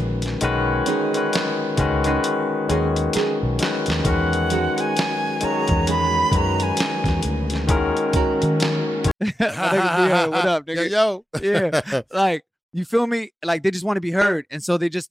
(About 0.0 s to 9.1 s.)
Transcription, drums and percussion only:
0.22 snare, closed hi-hat
0.41 closed hi-hat
0.86 closed hi-hat
1.14 closed hi-hat
1.33 snare, closed hi-hat
1.77 kick, closed hi-hat
2.04 closed hi-hat
2.24 closed hi-hat
2.70 closed hi-hat
2.96 closed hi-hat
3.13 snare, closed hi-hat
3.59 snare, closed hi-hat
3.86 closed hi-hat
3.90 snare
4.05 kick, closed hi-hat
4.33 closed hi-hat
4.50 closed hi-hat
4.78 closed hi-hat
4.97 snare, closed hi-hat
5.41 closed hi-hat
5.68 kick, closed hi-hat
5.87 closed hi-hat
6.32 kick, closed hi-hat
6.60 closed hi-hat
6.77 snare, closed hi-hat
7.04 kick, snare, closed hi-hat
7.23 closed hi-hat
7.50 snare, closed hi-hat
7.69 kick, closed hi-hat
7.97 closed hi-hat
8.13 kick, closed hi-hat
8.42 closed hi-hat
8.60 snare, closed hi-hat
9.04 kick, closed hi-hat

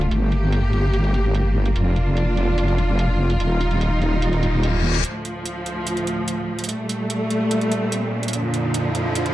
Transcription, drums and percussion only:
0.01 closed hi-hat
0.11 closed hi-hat
0.32 closed hi-hat
0.52 closed hi-hat
0.73 closed hi-hat
0.93 closed hi-hat
1.04 closed hi-hat
1.14 closed hi-hat
1.35 closed hi-hat
1.65 closed hi-hat
1.76 closed hi-hat
1.96 closed hi-hat
2.17 closed hi-hat
2.37 closed hi-hat
2.58 closed hi-hat
2.68 closed hi-hat
2.78 closed hi-hat
2.99 closed hi-hat
3.30 closed hi-hat
3.40 closed hi-hat
3.61 closed hi-hat
3.71 closed hi-hat
3.81 closed hi-hat
4.02 closed hi-hat
4.22 closed hi-hat
4.33 closed hi-hat
4.43 closed hi-hat
4.63 closed hi-hat
4.94 closed hi-hat
5.04 closed hi-hat
5.25 closed hi-hat
5.46 closed hi-hat
5.66 closed hi-hat
5.87 closed hi-hat
5.97 closed hi-hat
6.07 closed hi-hat
6.28 closed hi-hat
6.59 closed hi-hat
6.64 closed hi-hat
6.69 closed hi-hat
6.89 closed hi-hat
7.10 closed hi-hat
7.30 closed hi-hat
7.51 closed hi-hat
7.61 closed hi-hat
7.72 closed hi-hat
7.92 closed hi-hat
8.23 closed hi-hat
8.28 closed hi-hat
8.33 closed hi-hat
8.54 closed hi-hat
8.74 closed hi-hat
8.95 closed hi-hat
9.15 closed hi-hat
9.26 closed hi-hat

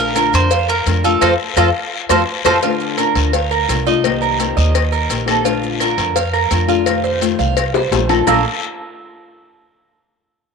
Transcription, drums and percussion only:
0.16 cowbell, short guiro, claves, maracas
0.33 cowbell, short guiro, maracas
0.51 cowbell, long guiro, maracas
0.68 claves, maracas
0.86 cowbell, short guiro, maracas
1.04 short guiro, maracas
1.22 cowbell, long guiro, claves, maracas
1.57 cowbell, long guiro, claves, maracas
2.09 cowbell, long guiro, claves, maracas
2.45 cowbell, long guiro, claves, maracas
2.63 cowbell, long guiro, maracas
2.80 maracas
2.98 cowbell, short guiro, claves, maracas
3.15 cowbell, short guiro, maracas
3.33 cowbell, long guiro, maracas
3.51 claves, maracas
3.69 cowbell, short guiro, maracas
3.87 short guiro, maracas
4.04 cowbell, long guiro, claves, maracas
4.23 maracas
4.40 cowbell, short guiro, maracas
4.58 short guiro, maracas
4.75 cowbell, long guiro, claves, maracas
4.93 maracas
5.10 cowbell, short guiro, maracas
5.28 cowbell, short guiro, claves, maracas
5.45 cowbell, long guiro, maracas
5.63 maracas
5.80 cowbell, short guiro, claves, maracas
5.98 cowbell, short guiro, maracas
6.16 cowbell, long guiro, maracas
6.33 claves, maracas
6.51 cowbell, short guiro, maracas
6.69 short guiro, maracas
6.86 cowbell, long guiro, claves, maracas
7.04 maracas
7.21 cowbell, short guiro, maracas
7.39 short guiro, maracas
7.57 cowbell, long guiro, claves, maracas
7.74 high bongo, maracas
7.92 cowbell, high bongo, short guiro, maracas
8.09 cowbell, low bongo, short guiro, claves, maracas
8.27 low bongo, long guiro, claves, maracas

